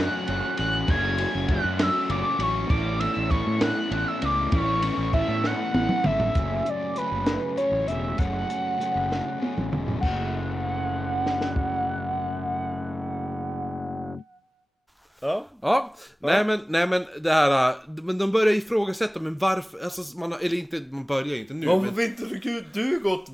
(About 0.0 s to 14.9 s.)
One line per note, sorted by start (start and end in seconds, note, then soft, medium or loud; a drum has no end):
0.00 0.24 F#2 medium
0.00 0.25 C#3 medium
0.00 0.25 F#3 loud
0.00 0.27 A3 medium
0.00 0.27 C#4 medium
0.00 0.28 F#4 medium
0.00 0.27 G#4 loud
0.00 0.29 A4 loud
0.00 0.58 F#5 medium
0.00 0.59 F#6 loud
0.26 0.40 F#1 loud
0.26 0.56 F#2 medium
0.26 0.57 C#3 medium
0.26 0.58 F#3 medium
0.26 0.59 A3 loud
0.26 0.59 C#4 loud
0.26 0.58 F#4 medium
0.26 0.58 G#4 loud
0.26 ride medium
0.30 0.59 A4 medium
0.57 0.83 A1 medium
0.57 0.86 F#2 medium
0.57 0.86 C#3 medium
0.57 0.88 F#3 medium
0.57 0.88 A3 medium
0.57 0.88 C#4 loud
0.57 0.88 F#4 medium
0.57 0.89 G#4 medium
0.57 0.89 A4 medium
0.57 0.87 F#5 medium
0.57 0.91 F#6 loud
0.57 ride medium
0.87 1.25 F#1 loud
0.87 1.16 F#2 loud
0.87 1.17 C#3 medium
0.87 1.18 F#3 loud
0.87 1.19 A3 loud
0.87 1.19 C#4 loud
0.87 1.18 F#4 medium
0.87 1.19 G#4 loud
0.87 1.20 A4 loud
0.87 1.49 G#5 medium
0.87 1.53 G#6 loud
0.87 kick loud
0.87 ride loud
1.17 1.48 F#2 loud
1.17 1.49 C#3 medium
1.17 1.48 F#3 medium
1.17 1.50 A3 loud
1.17 1.50 C#4 loud
1.17 1.48 F#4 loud
1.17 1.50 G#4 loud
1.17 1.50 A4 loud
1.17 ride medium
1.35 1.59 F#1 medium
1.48 1.78 F#2 medium
1.48 1.79 C#3 medium
1.48 1.80 F#3 loud
1.48 1.81 A3 loud
1.48 1.81 C#4 medium
1.48 1.79 F#4 loud
1.48 1.81 G#4 medium
1.48 1.80 A4 loud
1.48 1.79 F#5 medium
1.48 1.84 F#6 loud
1.48 kick medium
1.48 ride medium
1.64 1.88 F#2 medium
1.79 2.08 F#2 medium
1.79 2.09 C#3 medium
1.79 2.08 F#3 medium
1.79 2.10 A3 medium
1.79 2.11 C#4 loud
1.79 2.10 F#4 medium
1.79 2.10 G#4 medium
1.79 2.12 A4 medium
1.79 2.09 E5 medium
1.79 2.10 E6 loud
1.79 snare loud
1.79 ride loud
2.09 2.22 F#1 loud
2.09 2.37 F#2 medium
2.09 2.38 C#3 loud
2.09 2.38 F#3 medium
2.09 2.39 A3 medium
2.09 2.40 C#4 medium
2.09 2.39 F#4 medium
2.09 2.39 G#4 loud
2.09 2.40 A4 medium
2.09 2.39 D5 medium
2.09 2.44 D6 medium
2.09 ride medium
2.38 2.63 A1 loud
2.38 2.67 F#2 medium
2.38 2.68 C#3 medium
2.38 2.68 F#3 medium
2.38 2.69 A3 medium
2.38 2.70 C#4 medium
2.38 2.68 F#4 loud
2.38 2.68 G#4 loud
2.38 2.70 A4 loud
2.38 2.70 C#5 medium
2.38 ride medium
2.42 2.69 C#6 medium
2.68 3.06 A1 loud
2.68 2.99 A2 loud
2.68 3.00 E3 loud
2.68 3.00 A3 medium
2.68 3.00 B3 medium
2.68 3.01 C#4 loud
2.68 3.01 E4 loud
2.68 3.02 A4 loud
2.68 2.99 D5 medium
2.68 3.01 D6 medium
2.68 kick loud
2.68 ride loud
2.99 3.29 A2 loud
2.99 3.30 E3 medium
2.99 3.29 A3 medium
2.99 3.30 B3 medium
2.99 3.30 C#4 loud
2.99 3.31 E4 loud
2.99 3.31 A4 loud
2.99 3.14 E5 medium
2.99 3.13 E6 medium
2.99 ride medium
3.14 3.40 A1 medium
3.14 3.30 E5 medium
3.14 3.32 E6 medium
3.28 3.61 A2 medium
3.28 3.62 E3 medium
3.28 3.60 A3 loud
3.28 3.62 B3 medium
3.28 3.63 C#4 loud
3.28 3.63 E4 loud
3.28 3.61 A4 loud
3.28 3.60 C#5 medium
3.28 3.64 C#6 medium
3.28 kick medium
3.28 ride medium
3.47 3.71 A2 loud
3.60 3.91 A2 medium
3.60 3.91 E3 medium
3.60 3.88 A3 medium
3.60 3.91 B3 medium
3.60 3.92 C#4 loud
3.60 3.92 E4 loud
3.60 3.91 A4 medium
3.60 4.07 F#5 medium
3.60 4.09 F#6 loud
3.60 snare loud
3.60 ride loud
3.89 4.03 A1 loud
3.89 4.19 A2 medium
3.89 4.20 E3 loud
3.89 4.20 A3 medium
3.89 4.20 B3 medium
3.89 4.22 C#4 medium
3.89 4.22 A4 medium
3.89 ride medium
3.93 4.21 E4 medium
4.08 4.22 E5 medium
4.08 4.26 E6 medium
4.20 4.47 C#2 medium
4.20 4.49 A2 medium
4.20 4.50 E3 medium
4.20 4.50 A3 medium
4.20 4.49 B3 medium
4.20 4.50 C#4 loud
4.20 4.51 E4 medium
4.20 4.52 A4 loud
4.20 4.53 D5 medium
4.20 ride medium
4.25 4.53 D6 medium
4.50 4.89 A1 loud
4.50 4.80 A2 loud
4.50 4.81 E3 loud
4.50 4.81 A3 medium
4.50 4.81 B3 loud
4.50 4.82 C#4 medium
4.50 4.83 E4 loud
4.50 4.83 A4 medium
4.50 6.01 C#5 medium
4.50 5.10 C#6 medium
4.50 kick loud
4.50 ride loud
4.81 5.11 A2 medium
4.81 5.12 E3 medium
4.81 5.13 A3 medium
4.81 5.13 B3 loud
4.81 5.13 C#4 loud
4.81 5.14 E4 loud
4.81 5.15 A4 loud
4.81 ride medium
4.97 5.22 A1 medium
5.12 5.42 A2 medium
5.12 5.43 E3 medium
5.12 5.41 A3 loud
5.12 5.44 B3 medium
5.12 5.44 C#4 loud
5.12 5.44 E4 loud
5.12 5.44 A4 loud
5.12 5.48 E5 loud
5.12 kick medium
5.12 ride medium
5.28 5.53 A2 medium
5.42 5.73 A2 medium
5.42 5.74 E3 medium
5.42 5.71 A3 medium
5.42 5.73 B3 medium
5.42 5.74 C#4 medium
5.42 5.75 E4 loud
5.42 5.73 A4 loud
5.42 snare medium
5.46 6.07 F#5 loud
5.72 5.86 A1 loud
5.72 6.05 A2 medium
5.72 6.04 E3 medium
5.72 6.03 A3 medium
5.72 6.05 B3 medium
5.72 6.06 C#4 medium
5.72 6.05 A4 medium
5.72 high tom medium
5.76 6.06 E4 loud
5.89 mid tom medium
6.04 6.30 G#1 medium
6.04 6.34 A2 medium
6.04 6.34 E3 medium
6.04 6.33 A3 medium
6.04 6.34 B3 medium
6.04 6.35 C#4 medium
6.04 6.34 E4 loud
6.04 6.34 A4 loud
6.04 6.71 E5 loud
6.04 mid tom loud
6.20 floor tom loud
6.35 6.60 F#1 loud
6.35 8.16 F#2 medium
6.35 6.95 C#3 medium
6.35 6.66 F#3 medium
6.35 6.66 A3 medium
6.35 6.65 C#4 medium
6.35 6.65 G#4 medium
6.35 kick loud
6.35 closed hi-hat medium
6.66 6.94 F#3 medium
6.66 6.95 A3 medium
6.66 6.96 C#4 medium
6.66 6.95 G#4 medium
6.66 6.99 D5 medium
6.66 closed hi-hat medium
6.95 7.55 C#3 medium
6.95 7.26 F#3 medium
6.95 7.26 A3 medium
6.95 7.26 C#4 medium
6.95 7.26 G#4 medium
6.95 7.57 B4 medium
6.95 closed hi-hat medium
7.12 7.36 F#1 medium
7.26 7.56 F#3 medium
7.26 7.56 A3 medium
7.26 7.57 C#4 medium
7.26 7.57 G#4 medium
7.26 snare loud
7.26 closed hi-hat medium
7.56 8.17 C#3 medium
7.56 7.88 F#3 medium
7.56 7.87 A3 medium
7.56 7.87 C#4 medium
7.56 7.87 G#4 medium
7.56 7.89 C#5 medium
7.56 closed hi-hat medium
7.72 7.84 A1 medium
7.87 8.13 E1 medium
7.87 8.16 F#3 medium
7.87 8.17 A3 medium
7.87 8.17 C#4 medium
7.87 8.18 G#4 medium
7.87 8.20 E5 medium
7.87 closed hi-hat medium
8.16 8.43 F#1 loud
8.16 8.79 F#2 medium
8.16 8.77 C#3 medium
8.16 8.49 F#3 medium
8.16 8.48 A3 medium
8.16 8.48 C#4 medium
8.16 8.48 G#4 medium
8.16 9.72 F#5 loud
8.16 kick loud
8.16 closed hi-hat medium
8.49 8.79 F#3 medium
8.49 8.79 A3 medium
8.49 8.80 C#4 medium
8.49 8.80 G#4 medium
8.49 closed hi-hat medium
8.78 9.38 C#3 medium
8.78 9.09 F#3 medium
8.78 9.09 A3 medium
8.78 9.08 C#4 medium
8.78 9.08 G#4 medium
8.78 closed hi-hat medium
8.95 9.20 F#1 medium
9.10 9.38 F#3 medium
9.10 9.39 A3 medium
9.10 9.40 C#4 medium
9.10 9.40 G#4 medium
9.10 snare medium
9.39 10.00 C#3 medium
9.39 9.71 F#3 medium
9.39 9.71 A3 medium
9.39 9.71 C#4 medium
9.39 9.71 G#4 medium
9.39 high tom medium
9.57 9.69 A1 medium
9.57 mid tom medium
9.72 9.97 E1 medium
9.72 10.02 F#3 medium
9.72 10.03 A3 medium
9.72 10.03 C#4 medium
9.72 10.03 G#4 medium
9.72 mid tom medium
9.88 floor tom medium
10.01 14.13 F#1 medium
10.01 14.16 F#2 medium
10.01 14.17 C#3 medium
10.01 14.17 F#3 medium
10.01 14.18 A3 medium
10.01 14.11 F#5 medium
10.01 kick loud
10.01 crash medium
10.05 14.19 C#4 medium
10.05 14.19 G#4 medium
11.26 snare medium
11.41 snare medium
11.56 kick medium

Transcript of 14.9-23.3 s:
Ja. Ja, nej men, nej men det här, äh, men de börjar ifrågasätta, men varför, alltså man har, eller inte, man börjar inte nu Varför men, har inte du, du gått